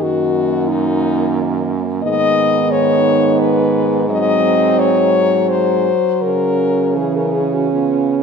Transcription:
Already playing: D#3
0.00 F#2 A#3 F#4
0.69 D#4
2.03 G#2 D#3 B3 D#5
2.71 C#5
3.40 B4
4.09 F#3 C4 D#5
4.79 C#5
5.50 C5
6.21 C#3 C#4 A#4
6.97 E3 G#4
7.16 A#4
7.33 G#4
7.54 F#4
7.72 B3 F4

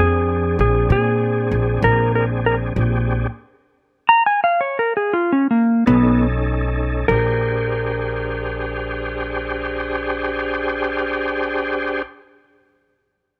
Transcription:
Already playing: F2 C4 D4 G#4
0.00 G#4
0.59 A#1 G#4
0.90 A#2 G#4
1.51 A#1
1.82 A#1 A#4
2.15 A#4
2.46 A#4
2.76 A#1 C4 D4 G4 G#4
4.09 A#5
4.26 G#5
4.44 F5
4.61 C#5
4.79 A#4
4.97 G#4
5.13 F4
5.32 C#4
5.51 A#3
5.86 B1 B3 C#4 D#4 A4
7.08 A#1 D4 G4 G#4 A#4 C5

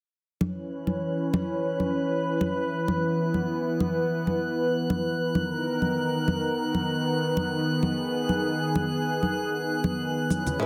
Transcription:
0.40 E3 C#4 B4 F#6, high conga
0.87 high conga
1.34 high conga
1.80 high conga
2.41 high conga
2.88 B3, high conga
3.34 high conga
3.80 high conga
4.27 high conga
4.90 high conga
5.34 D#3 B3 A#4, high conga
5.82 high conga
6.28 high conga
6.75 high conga
7.37 high conga
7.82 G#4, high conga
8.29 high conga
8.75 high conga
9.23 high conga
9.84 high conga
10.30 E3 C#4 B4, high conga, shaker
10.47 low conga, shaker
10.60 G#3 C#4 E4

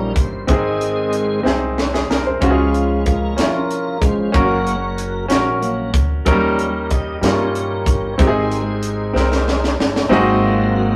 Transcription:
Already playing: A#1 G2 F3 F#3 G3 A#3 C#4 D#4 A#4 C5
0.14 G1 C5, kick, closed hi-hat
0.47 G#1 G#2 D#3 G#3 C4 D#4 G#4 C5 D#5, kick, closed hi-hat
0.81 closed hi-hat
1.13 closed hi-hat
1.43 C2 C4 D#4 G#4, snare
1.78 snare
1.94 G#4, snare
2.09 C2 A#4, snare
2.26 C5
2.41 C#2 C#3 F3 G#3 C#4 F4 F#4, kick, closed hi-hat
2.51 G#4
2.74 closed hi-hat
3.06 C#4 F4 A#4, kick, closed hi-hat
3.37 F2 C#4 E4 A#4, snare, closed hi-hat
3.45 F4
3.71 closed hi-hat
4.01 F1 F3 G#3 C#4 C5, kick, closed hi-hat
4.32 F#1 F#3 A#3 C#4 F#4 A#4 C#5, kick, closed hi-hat
4.67 closed hi-hat
4.98 closed hi-hat
5.28 A#1 C#4 F#4 A#4, snare, closed hi-hat
5.61 F#3 A#3 C#4, closed hi-hat
5.93 D2, kick, closed hi-hat
6.25 D#2 D#3 F3 F#3 G3 A#3 C#4 D#4 G4 A#4, kick, closed hi-hat
6.32 G3
6.59 closed hi-hat
6.90 D#5, kick, closed hi-hat
7.21 G2 G3 A#3 C#4 D#4 F4 G4 A#4 C#5, snare, closed hi-hat
7.55 closed hi-hat
7.86 G1, kick, closed hi-hat
8.13 C#5
8.18 G#1 G#2 D#3 G#3 C4 D#4 G4 G#4 C5, kick, closed hi-hat
8.27 G#4
8.51 closed hi-hat
8.83 closed hi-hat
9.13 C2 C4 D#4 A#4, snare
9.32 snare
9.48 snare
9.64 snare
9.78 G1, snare
9.96 snare
10.09 G#1 G#2 F#3 A#3 C4 D#4 F#4 G#4 D#5
10.43 F4
10.76 F#4

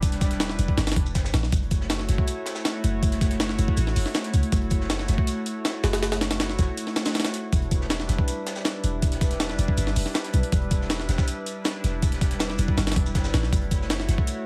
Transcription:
Already playing: E1
0.02 G3 D4 E4 B4, kick, closed hi-hat, shaker
0.12 snare, closed hi-hat
0.21 kick, snare, closed hi-hat, shaker
0.31 snare, closed hi-hat
0.40 snare, closed hi-hat, shaker
0.49 snare
0.59 E1, closed hi-hat, shaker
0.68 kick, closed hi-hat
0.77 G1, snare, closed hi-hat, shaker
0.87 snare, closed hi-hat, shaker
0.92 snare, closed hi-hat
0.96 E1, kick, closed hi-hat
1.06 shaker
1.15 G1, kick, snare, closed hi-hat, shaker
1.25 snare, shaker
1.34 A1, snare, closed hi-hat, shaker
1.43 B1, snare
1.52 F#1 A3 E4 F#4 C#5, kick, closed hi-hat, shaker
1.63 closed hi-hat
1.71 kick, closed hi-hat, shaker
1.81 snare
1.90 snare, closed hi-hat, shaker
1.99 snare
2.09 F#1, snare, closed hi-hat, shaker
2.18 kick
2.27 closed hi-hat, shaker
2.46 snare, closed hi-hat, shaker
2.55 snare, shaker
2.65 snare, closed hi-hat, shaker
2.84 F#1, closed hi-hat, shaker
3.03 A3 E4 F#4 C#5, kick, closed hi-hat, shaker
3.11 snare, closed hi-hat
3.21 kick, snare, closed hi-hat, shaker
3.31 snare, closed hi-hat
3.40 snare, closed hi-hat, shaker
3.49 snare
3.59 F#1, closed hi-hat, shaker
3.68 kick
3.77 A1, closed hi-hat, shaker
3.87 snare, closed hi-hat
3.96 F#1, open hi-hat, shaker
4.06 snare
4.14 snare, closed hi-hat, shaker
4.24 snare, closed hi-hat
4.34 C#2, closed hi-hat, shaker
4.43 closed hi-hat
4.52 F#1 A3 E4 F#4 C#5, kick, closed hi-hat, shaker
4.62 closed hi-hat
4.70 kick, closed hi-hat, shaker
4.81 snare
4.90 snare, closed hi-hat, shaker
4.99 snare
5.08 F#1, snare, closed hi-hat, shaker
5.18 kick
5.27 closed hi-hat, shaker
5.46 closed hi-hat, shaker
5.65 snare, closed hi-hat, shaker
5.84 F#1, snare, closed hi-hat, shaker
5.93 snare, closed hi-hat
6.03 A3 E4 F#4 C#5, snare, closed hi-hat, shaker
6.12 snare, closed hi-hat
6.21 snare, closed hi-hat, shaker
6.31 snare, closed hi-hat
6.40 snare, closed hi-hat, shaker
6.49 snare
6.59 F#1, kick, snare, closed hi-hat, shaker
6.77 closed hi-hat, shaker
6.87 snare, closed hi-hat
6.96 snare, closed hi-hat, shaker
7.05 snare, closed hi-hat, shaker
7.14 snare, closed hi-hat, shaker
7.20 snare, closed hi-hat
7.25 snare, closed hi-hat, shaker
7.33 snare, closed hi-hat, shaker
7.53 E1 G3 D4 E4 B4, kick, closed hi-hat, shaker
7.62 closed hi-hat
7.71 kick, closed hi-hat, shaker
7.81 snare
7.90 snare, closed hi-hat, shaker
8.00 snare
8.08 E1, snare, closed hi-hat, shaker
8.18 kick
8.28 closed hi-hat, shaker
8.46 snare, closed hi-hat, shaker
8.55 snare, shaker
8.65 snare, closed hi-hat, shaker
8.84 E1, closed hi-hat, shaker
9.02 G3 D4 E4 B4, kick, closed hi-hat, shaker
9.12 snare, closed hi-hat
9.21 kick, snare, closed hi-hat, shaker
9.31 snare, closed hi-hat
9.40 snare, closed hi-hat, shaker
9.50 snare
9.59 E1, closed hi-hat, shaker
9.68 kick
9.77 G1, closed hi-hat, shaker
9.87 snare, closed hi-hat
9.96 E1, open hi-hat, shaker
10.06 snare
10.14 snare, closed hi-hat, shaker
10.24 snare, closed hi-hat
10.33 B1, closed hi-hat, shaker
10.43 closed hi-hat
10.52 E1 G3 D4 E4 B4, kick, closed hi-hat, shaker
10.62 closed hi-hat
10.71 kick, closed hi-hat, shaker
10.81 snare
10.90 snare, closed hi-hat, shaker
11.00 snare
11.09 E1, snare, closed hi-hat, shaker
11.18 kick, snare, shaker
11.28 closed hi-hat, shaker
11.46 closed hi-hat, shaker
11.65 snare, closed hi-hat, shaker
11.84 E1, snare, closed hi-hat, shaker
12.02 G3 D4 E4 B4, kick, closed hi-hat, shaker
12.12 snare, closed hi-hat
12.21 kick, snare, closed hi-hat, shaker
12.31 snare, closed hi-hat
12.40 snare, closed hi-hat, shaker
12.50 snare
12.58 E1, closed hi-hat, shaker
12.68 kick, closed hi-hat
12.77 G1, snare, closed hi-hat, shaker
12.87 snare, closed hi-hat, shaker
12.92 snare, closed hi-hat
12.96 E1, kick, closed hi-hat
13.06 shaker
13.15 G1, kick, snare, closed hi-hat, shaker
13.24 snare, shaker
13.33 A1, snare, closed hi-hat, shaker
13.43 B1, snare
13.52 F#1 A3 E4 F#4 C#5, kick, closed hi-hat, shaker
13.61 closed hi-hat
13.71 kick, closed hi-hat, shaker
13.81 snare
13.90 snare, closed hi-hat, shaker
13.99 snare
14.09 F#1, snare, closed hi-hat, shaker
14.18 kick
14.27 closed hi-hat, shaker

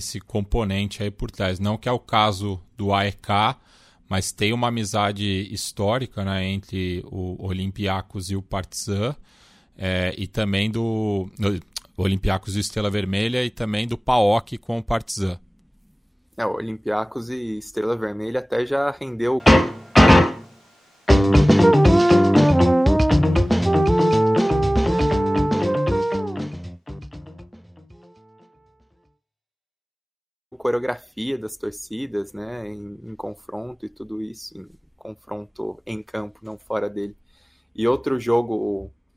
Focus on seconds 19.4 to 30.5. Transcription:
19.46 F2 C3 D#3 F3 A3, kick, snare, claves, shekere
19.96 F2 C3 D#3 F3 A3, kick, snare, claves, shekere
20.08 F2 C3 D#3 F3 A3, kick, snare, claves, shekere
21.09 G2 G3, kick, snare, closed hi-hat, shekere
21.24 closed hi-hat
21.34 D3, kick, snare, closed hi-hat, claves, shekere
21.49 G2, snare, shekere
21.59 F3, closed hi-hat, shekere
21.64 A#4
21.73 D3 G4, closed hi-hat
21.85 G2 F3 F4, kick, open hi-hat, claves, shekere
21.99 snare, shekere
22.10 G2 F3, snare, closed hi-hat, claves, shekere
22.24 closed hi-hat, shekere
22.35 D3 D4, snare, closed hi-hat, shekere
22.49 F2 C4, closed hi-hat, claves
22.60 F3, closed hi-hat, shekere
22.65 C4
22.86 G2 D#4, kick, closed hi-hat, shekere
22.99 kick, claves, shekere
23.11 F2 D3, kick, closed hi-hat, shekere
23.23 D#3, closed hi-hat
23.36 F3, kick, closed hi-hat, claves, shekere
23.50 F2, snare, shekere
23.61 closed hi-hat, shekere
23.65 G4
23.74 D#3, closed hi-hat
23.86 F3 A4, kick, open hi-hat, claves, shekere
23.99 D#3, shekere
24.11 A2, closed hi-hat, claves, shekere
24.26 shekere
24.36 F3 G4, snare, closed hi-hat, shekere
24.49 C2 D#3, closed hi-hat, claves
24.63 closed hi-hat, shekere
24.76 kick, snare, closed hi-hat
24.86 F3 A4, kick, open hi-hat, shekere
24.99 D3, kick, snare, claves, shekere
25.11 G2 G3, kick, closed hi-hat, shekere
25.26 closed hi-hat
25.36 D3, kick, closed hi-hat, claves, shekere
25.51 G2, snare, shekere
25.62 F3 C5, closed hi-hat, shekere
25.75 D3, closed hi-hat
25.87 G2 F3 A#4, kick, open hi-hat, claves, shekere
26.02 shekere
26.12 G2 G3, closed hi-hat, claves, shekere
26.27 closed hi-hat, shekere
26.37 D3, snare, closed hi-hat, shekere
26.52 F2, snare, closed hi-hat, claves
26.64 closed hi-hat, shekere
26.88 G2 D3, kick, closed hi-hat, shekere
27.02 muted fingered electric bass stroke, kick, claves, shekere
27.13 F2 D3, kick, closed hi-hat, shekere
27.27 D#3, closed hi-hat
27.39 F3, kick, closed hi-hat, claves, shekere
27.53 F2, snare, shekere
27.64 closed hi-hat, shekere
27.77 D#3, closed hi-hat
27.89 F3 A4, kick, open hi-hat, claves, shekere
28.03 F3, shekere
28.15 A2, closed hi-hat, claves, shekere
28.29 shekere
28.39 F3, snare, closed hi-hat, shekere
28.53 C2 D#3, closed hi-hat, claves
28.66 closed hi-hat, shekere
28.80 kick, snare, closed hi-hat
28.90 F3, kick, open hi-hat, shekere
28.95 A4
29.03 D3, kick, claves, shekere

